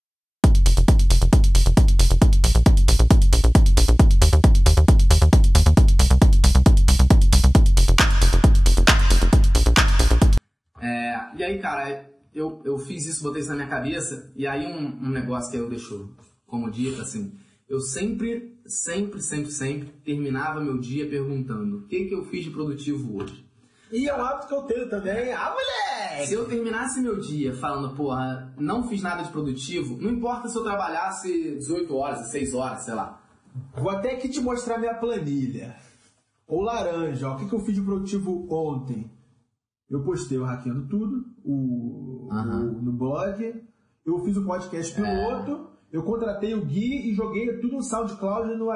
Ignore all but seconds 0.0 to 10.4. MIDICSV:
0, 0, Header, 1, 3, 480
1, 0, Start_track
1, 0, Tempo, 444444
1, 474, Time_signature, 4, 2, 24, 8
1, 11206, End_track
2, 0, Start_track
2, 0, Title_t, "Analog synth bass"
2, 0, Program_c, 0, 38
2, 713, Note_on_c, 0, 29, 93
2, 798, Note_off_c, 0, 29, 0
2, 834, Note_on_c, 0, 29, 81
2, 919, Note_off_c, 0, 29, 0
2, 1193, Note_on_c, 0, 29, 90
2, 1278, Note_off_c, 0, 29, 0
2, 1313, Note_on_c, 0, 29, 80
2, 1398, Note_off_c, 0, 29, 0
2, 1673, Note_on_c, 0, 29, 93
2, 1758, Note_off_c, 0, 29, 0
2, 1793, Note_on_c, 0, 29, 79
2, 1878, Note_off_c, 0, 29, 0
2, 2153, Note_on_c, 0, 29, 94
2, 2238, Note_off_c, 0, 29, 0
2, 2274, Note_on_c, 0, 29, 78
2, 2358, Note_off_c, 0, 29, 0
2, 2633, Note_on_c, 0, 34, 97
2, 2718, Note_off_c, 0, 34, 0
2, 2753, Note_on_c, 0, 34, 80
2, 2838, Note_off_c, 0, 34, 0
2, 3113, Note_on_c, 0, 34, 90
2, 3198, Note_off_c, 0, 34, 0
2, 3233, Note_on_c, 0, 34, 76
2, 3318, Note_off_c, 0, 34, 0
2, 3593, Note_on_c, 0, 34, 92
2, 3678, Note_off_c, 0, 34, 0
2, 3713, Note_on_c, 0, 34, 77
2, 3798, Note_off_c, 0, 34, 0
2, 4074, Note_on_c, 0, 34, 93
2, 4158, Note_off_c, 0, 34, 0
2, 4194, Note_on_c, 0, 34, 76
2, 4279, Note_off_c, 0, 34, 0
2, 4554, Note_on_c, 0, 39, 92
2, 4638, Note_off_c, 0, 39, 0
2, 4674, Note_on_c, 0, 39, 82
2, 4758, Note_off_c, 0, 39, 0
2, 5033, Note_on_c, 0, 39, 91
2, 5118, Note_off_c, 0, 39, 0
2, 5153, Note_on_c, 0, 39, 76
2, 5238, Note_off_c, 0, 39, 0
2, 5514, Note_on_c, 0, 39, 93
2, 5598, Note_off_c, 0, 39, 0
2, 5634, Note_on_c, 0, 39, 78
2, 5718, Note_off_c, 0, 39, 0
2, 5993, Note_on_c, 0, 39, 96
2, 6078, Note_off_c, 0, 39, 0
2, 6114, Note_on_c, 0, 39, 74
2, 6198, Note_off_c, 0, 39, 0
2, 6473, Note_on_c, 0, 36, 96
2, 6558, Note_off_c, 0, 36, 0
2, 6593, Note_on_c, 0, 36, 85
2, 6678, Note_off_c, 0, 36, 0
2, 6953, Note_on_c, 0, 36, 90
2, 7038, Note_off_c, 0, 36, 0
2, 7072, Note_on_c, 0, 36, 80
2, 7158, Note_off_c, 0, 36, 0
2, 7433, Note_on_c, 0, 36, 93
2, 7518, Note_off_c, 0, 36, 0
2, 7553, Note_on_c, 0, 36, 77
2, 7638, Note_off_c, 0, 36, 0
2, 7912, Note_on_c, 0, 36, 91
2, 7998, Note_off_c, 0, 36, 0
2, 8032, Note_on_c, 0, 36, 73
2, 8118, Note_off_c, 0, 36, 0
2, 8393, Note_on_c, 0, 29, 94
2, 8478, Note_off_c, 0, 29, 0
2, 8513, Note_on_c, 0, 29, 82
2, 8598, Note_off_c, 0, 29, 0
2, 8873, Note_on_c, 0, 29, 89
2, 8958, Note_off_c, 0, 29, 0
2, 8994, Note_on_c, 0, 29, 80
2, 9078, Note_off_c, 0, 29, 0
2, 9353, Note_on_c, 0, 29, 92
2, 9438, Note_off_c, 0, 29, 0
2, 9473, Note_on_c, 0, 29, 79
2, 9558, Note_off_c, 0, 29, 0
2, 9833, Note_on_c, 0, 29, 96
2, 9918, Note_off_c, 0, 29, 0
2, 9954, Note_on_c, 0, 29, 74
2, 10039, Note_off_c, 0, 29, 0
2, 10314, Note_on_c, 0, 34, 91
2, 10399, Note_off_c, 0, 34, 0
2, 10434, Note_on_c, 0, 34, 82
2, 10518, Note_off_c, 0, 34, 0
2, 10795, Note_on_c, 0, 34, 87
2, 10879, Note_off_c, 0, 34, 0
2, 10915, Note_on_c, 0, 34, 77
2, 10999, Note_off_c, 0, 34, 0
2, 11206, End_track
3, 0, Start_track
3, 0, Title_t, "Drums"
3, 473, Note_on_c, 9, 36, 119
3, 473, Note_on_c, 9, 42, 77
3, 581, Note_off_c, 9, 36, 0
3, 581, Note_off_c, 9, 42, 0
3, 593, Note_on_c, 9, 42, 51
3, 701, Note_off_c, 9, 42, 0
3, 712, Note_on_c, 9, 46, 104
3, 820, Note_off_c, 9, 46, 0
3, 833, Note_on_c, 9, 42, 52
3, 941, Note_off_c, 9, 42, 0
3, 953, Note_on_c, 9, 36, 114
3, 953, Note_on_c, 9, 42, 77
3, 1061, Note_off_c, 9, 36, 0
3, 1061, Note_off_c, 9, 42, 0
3, 1074, Note_on_c, 9, 42, 52
3, 1182, Note_off_c, 9, 42, 0
3, 1193, Note_on_c, 9, 46, 95
3, 1301, Note_off_c, 9, 46, 0
3, 1314, Note_on_c, 9, 42, 50
3, 1422, Note_off_c, 9, 42, 0
3, 1433, Note_on_c, 9, 36, 117
3, 1434, Note_on_c, 9, 42, 80
3, 1541, Note_off_c, 9, 36, 0
3, 1542, Note_off_c, 9, 42, 0
3, 1553, Note_on_c, 9, 42, 53
3, 1661, Note_off_c, 9, 42, 0
3, 1673, Note_on_c, 9, 46, 100
3, 1781, Note_off_c, 9, 46, 0
3, 1794, Note_on_c, 9, 42, 52
3, 1902, Note_off_c, 9, 42, 0
3, 1913, Note_on_c, 9, 36, 117
3, 1914, Note_on_c, 9, 42, 79
3, 2021, Note_off_c, 9, 36, 0
3, 2022, Note_off_c, 9, 42, 0
3, 2034, Note_on_c, 9, 42, 51
3, 2142, Note_off_c, 9, 42, 0
3, 2154, Note_on_c, 9, 46, 100
3, 2262, Note_off_c, 9, 46, 0
3, 2274, Note_on_c, 9, 42, 53
3, 2382, Note_off_c, 9, 42, 0
3, 2394, Note_on_c, 9, 36, 117
3, 2394, Note_on_c, 9, 42, 76
3, 2502, Note_off_c, 9, 36, 0
3, 2502, Note_off_c, 9, 42, 0
3, 2514, Note_on_c, 9, 42, 52
3, 2622, Note_off_c, 9, 42, 0
3, 2634, Note_on_c, 9, 46, 106
3, 2742, Note_off_c, 9, 46, 0
3, 2754, Note_on_c, 9, 42, 52
3, 2862, Note_off_c, 9, 42, 0
3, 2873, Note_on_c, 9, 42, 75
3, 2874, Note_on_c, 9, 36, 122
3, 2981, Note_off_c, 9, 42, 0
3, 2982, Note_off_c, 9, 36, 0
3, 2994, Note_on_c, 9, 42, 52
3, 3102, Note_off_c, 9, 42, 0
3, 3114, Note_on_c, 9, 46, 108
3, 3222, Note_off_c, 9, 46, 0
3, 3234, Note_on_c, 9, 42, 48
3, 3342, Note_off_c, 9, 42, 0
3, 3354, Note_on_c, 9, 36, 123
3, 3354, Note_on_c, 9, 42, 82
3, 3462, Note_off_c, 9, 36, 0
3, 3462, Note_off_c, 9, 42, 0
3, 3474, Note_on_c, 9, 42, 52
3, 3582, Note_off_c, 9, 42, 0
3, 3593, Note_on_c, 9, 46, 105
3, 3701, Note_off_c, 9, 46, 0
3, 3714, Note_on_c, 9, 42, 50
3, 3822, Note_off_c, 9, 42, 0
3, 3834, Note_on_c, 9, 36, 124
3, 3834, Note_on_c, 9, 42, 81
3, 3942, Note_off_c, 9, 36, 0
3, 3942, Note_off_c, 9, 42, 0
3, 3954, Note_on_c, 9, 42, 51
3, 4062, Note_off_c, 9, 42, 0
3, 4074, Note_on_c, 9, 46, 105
3, 4182, Note_off_c, 9, 46, 0
3, 4195, Note_on_c, 9, 42, 53
3, 4303, Note_off_c, 9, 42, 0
3, 4314, Note_on_c, 9, 36, 127
3, 4315, Note_on_c, 9, 42, 76
3, 4422, Note_off_c, 9, 36, 0
3, 4423, Note_off_c, 9, 42, 0
3, 4435, Note_on_c, 9, 42, 50
3, 4543, Note_off_c, 9, 42, 0
3, 4554, Note_on_c, 9, 46, 113
3, 4662, Note_off_c, 9, 46, 0
3, 4675, Note_on_c, 9, 42, 51
3, 4783, Note_off_c, 9, 42, 0
3, 4794, Note_on_c, 9, 36, 123
3, 4794, Note_on_c, 9, 42, 73
3, 4902, Note_off_c, 9, 36, 0
3, 4902, Note_off_c, 9, 42, 0
3, 4914, Note_on_c, 9, 42, 51
3, 5022, Note_off_c, 9, 42, 0
3, 5034, Note_on_c, 9, 46, 102
3, 5142, Note_off_c, 9, 46, 0
3, 5154, Note_on_c, 9, 42, 48
3, 5262, Note_off_c, 9, 42, 0
3, 5274, Note_on_c, 9, 36, 127
3, 5274, Note_on_c, 9, 42, 80
3, 5382, Note_off_c, 9, 36, 0
3, 5382, Note_off_c, 9, 42, 0
3, 5394, Note_on_c, 9, 42, 50
3, 5502, Note_off_c, 9, 42, 0
3, 5514, Note_on_c, 9, 46, 105
3, 5622, Note_off_c, 9, 46, 0
3, 5635, Note_on_c, 9, 42, 49
3, 5743, Note_off_c, 9, 42, 0
3, 5754, Note_on_c, 9, 36, 121
3, 5755, Note_on_c, 9, 42, 75
3, 5862, Note_off_c, 9, 36, 0
3, 5863, Note_off_c, 9, 42, 0
3, 5875, Note_on_c, 9, 42, 51
3, 5983, Note_off_c, 9, 42, 0
3, 5994, Note_on_c, 9, 46, 110
3, 6102, Note_off_c, 9, 46, 0
3, 6115, Note_on_c, 9, 42, 49
3, 6223, Note_off_c, 9, 42, 0
3, 6234, Note_on_c, 9, 36, 123
3, 6234, Note_on_c, 9, 42, 70
3, 6342, Note_off_c, 9, 36, 0
3, 6342, Note_off_c, 9, 42, 0
3, 6355, Note_on_c, 9, 42, 48
3, 6463, Note_off_c, 9, 42, 0
3, 6474, Note_on_c, 9, 46, 104
3, 6582, Note_off_c, 9, 46, 0
3, 6594, Note_on_c, 9, 42, 49
3, 6702, Note_off_c, 9, 42, 0
3, 6713, Note_on_c, 9, 42, 70
3, 6714, Note_on_c, 9, 36, 123
3, 6821, Note_off_c, 9, 42, 0
3, 6822, Note_off_c, 9, 36, 0
3, 6833, Note_on_c, 9, 42, 50
3, 6941, Note_off_c, 9, 42, 0
3, 6953, Note_on_c, 9, 46, 104
3, 7061, Note_off_c, 9, 46, 0
3, 7073, Note_on_c, 9, 42, 47
3, 7181, Note_off_c, 9, 42, 0
3, 7193, Note_on_c, 9, 42, 76
3, 7194, Note_on_c, 9, 36, 122
3, 7301, Note_off_c, 9, 42, 0
3, 7302, Note_off_c, 9, 36, 0
3, 7313, Note_on_c, 9, 42, 48
3, 7421, Note_off_c, 9, 42, 0
3, 7433, Note_on_c, 9, 46, 110
3, 7541, Note_off_c, 9, 46, 0
3, 7553, Note_on_c, 9, 42, 51
3, 7661, Note_off_c, 9, 42, 0
3, 7672, Note_on_c, 9, 42, 73
3, 7674, Note_on_c, 9, 36, 122
3, 7780, Note_off_c, 9, 42, 0
3, 7782, Note_off_c, 9, 36, 0
3, 7793, Note_on_c, 9, 42, 47
3, 7901, Note_off_c, 9, 42, 0
3, 7912, Note_on_c, 9, 46, 112
3, 8020, Note_off_c, 9, 46, 0
3, 8033, Note_on_c, 9, 42, 51
3, 8141, Note_off_c, 9, 42, 0
3, 8153, Note_on_c, 9, 42, 76
3, 8154, Note_on_c, 9, 36, 117
3, 8261, Note_off_c, 9, 42, 0
3, 8262, Note_off_c, 9, 36, 0
3, 8273, Note_on_c, 9, 42, 49
3, 8381, Note_off_c, 9, 42, 0
3, 8394, Note_on_c, 9, 46, 104
3, 8502, Note_off_c, 9, 46, 0
3, 8513, Note_on_c, 9, 42, 51
3, 8621, Note_off_c, 9, 42, 0
3, 8633, Note_on_c, 9, 39, 109
3, 8633, Note_on_c, 9, 42, 71
3, 8634, Note_on_c, 9, 36, 120
3, 8741, Note_off_c, 9, 39, 0
3, 8741, Note_off_c, 9, 42, 0
3, 8742, Note_off_c, 9, 36, 0
3, 8753, Note_on_c, 9, 42, 48
3, 8861, Note_off_c, 9, 42, 0
3, 8873, Note_on_c, 9, 46, 100
3, 8981, Note_off_c, 9, 46, 0
3, 8995, Note_on_c, 9, 42, 49
3, 9103, Note_off_c, 9, 42, 0
3, 9114, Note_on_c, 9, 36, 119
3, 9115, Note_on_c, 9, 42, 75
3, 9222, Note_off_c, 9, 36, 0
3, 9223, Note_off_c, 9, 42, 0
3, 9234, Note_on_c, 9, 42, 49
3, 9342, Note_off_c, 9, 42, 0
3, 9353, Note_on_c, 9, 46, 107
3, 9461, Note_off_c, 9, 46, 0
3, 9474, Note_on_c, 9, 42, 51
3, 9582, Note_off_c, 9, 42, 0
3, 9594, Note_on_c, 9, 36, 118
3, 9594, Note_on_c, 9, 39, 114
3, 9594, Note_on_c, 9, 42, 75
3, 9702, Note_off_c, 9, 36, 0
3, 9702, Note_off_c, 9, 39, 0
3, 9702, Note_off_c, 9, 42, 0
3, 9713, Note_on_c, 9, 42, 47
3, 9821, Note_off_c, 9, 42, 0
3, 9833, Note_on_c, 9, 46, 107
3, 9941, Note_off_c, 9, 46, 0
3, 9953, Note_on_c, 9, 42, 49
3, 10061, Note_off_c, 9, 42, 0
3, 10073, Note_on_c, 9, 42, 78
3, 10074, Note_on_c, 9, 36, 115
3, 10181, Note_off_c, 9, 42, 0
3, 10182, Note_off_c, 9, 36, 0
3, 10193, Note_on_c, 9, 42, 51
3, 10301, Note_off_c, 9, 42, 0
3, 10313, Note_on_c, 9, 46, 100
3, 10421, Note_off_c, 9, 46, 0
3, 10433, Note_on_c, 9, 42, 52
3, 10541, Note_off_c, 9, 42, 0
3, 10553, Note_on_c, 9, 39, 107
3, 10553, Note_on_c, 9, 42, 75
3, 10554, Note_on_c, 9, 36, 113
3, 10661, Note_off_c, 9, 39, 0
3, 10661, Note_off_c, 9, 42, 0
3, 10662, Note_off_c, 9, 36, 0
3, 10673, Note_on_c, 9, 42, 50
3, 10781, Note_off_c, 9, 42, 0
3, 10794, Note_on_c, 9, 46, 97
3, 10902, Note_off_c, 9, 46, 0
3, 10914, Note_on_c, 9, 42, 48
3, 11022, Note_off_c, 9, 42, 0
3, 11033, Note_on_c, 9, 42, 77
3, 11034, Note_on_c, 9, 36, 115
3, 11141, Note_off_c, 9, 42, 0
3, 11142, Note_off_c, 9, 36, 0
3, 11153, Note_on_c, 9, 42, 48
3, 11206, Note_off_c, 9, 42, 0
3, 11206, End_track
0, 0, End_of_file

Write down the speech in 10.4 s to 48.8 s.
É, e aí, cara, eu, eu fiz isso, botei isso na minha cabeça, e aí um, um negócio que eu deixo como dica, assim, eu sempre, sempre, sempre, sempre terminava meu dia perguntando o que, que eu fiz de produtivo hoje. E é um hábito que eu tenho também. Ah, moleque! Se eu terminasse meu dia falando, porra, não fiz nada de produtivo, não importa se eu trabalhasse 18 horas, 6 horas, sei lá. Vou até aqui te mostrar minha planilha. O laranja, ó, o que, que eu fiz de produtivo ontem? Eu postei o Hackeando Tudo o, Aham. o- no blog, eu fiz o podcast piloto, eu contratei o Gui e joguei tudo no SoundCloud, no